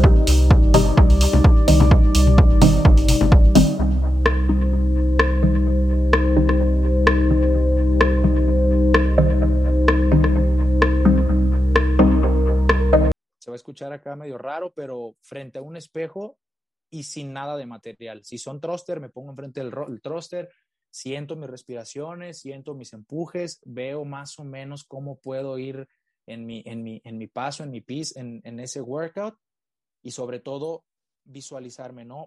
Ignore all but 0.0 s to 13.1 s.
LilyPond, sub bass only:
\new Staff \with { instrumentName = "Sub bass" } { \clef bass \time 4/4 \key c \minor \tempo 4 = 128 r8 c,8 r16 g,,8 r16 c,8 r16 c,16 r8 c,8 | r8 c,8 r16 g,,8 r16 g,,8 r16 g,,8 r16 g,,16 r16 | c,1~ | c,1~ |
c,1~ | c,1 | c,1 | }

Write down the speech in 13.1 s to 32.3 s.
Se va a escuchar acá medio raro, pero frente a un espejo y sin nada de material. Si son thruster, me pongo enfrente del el thruster, siento mis respiraciones, siento mis empujes, veo más o menos cómo puedo ir en mi, en mi, en mi paso, en mi piece, en, en ese workout y sobre todo visualizarme, ¿no?